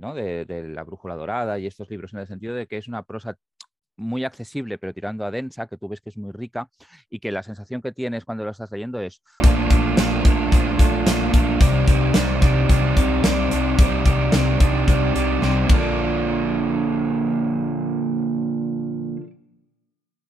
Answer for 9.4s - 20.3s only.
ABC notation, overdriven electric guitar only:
X:1
M:4/4
L:1/8
Q:1/4=110
K:Bb
V:1 name="Overdriven electric guitar"
[B,,F,A,DF] [A,DF] [B,,F,A,DF] [A,DF] [F,A,DF] [A,DF] [B,,F,A,DF] [A,DF] | [C,G,CEGd] [CEGd] [C,G,CEGd] [CEGd] [CEGd] [CEGd] [C,G,CEGd] [CEGd] | [C,G,CEGd] [CEGd] [C,G,CEGd] [CEGd] [CEGd] [CEGd] [C,G,CEGd] [B,DFAd]- | [B,DFAd]8- |
[B,DFAd]8 |]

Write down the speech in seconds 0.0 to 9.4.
¿no? de, de, La Brújula Dorada y estos libros, en el sentido de que es una prosa muy accesible, pero tirando a densa, que tú ves que es muy rica y que la sensación que tienes cuando lo estás leyendo es,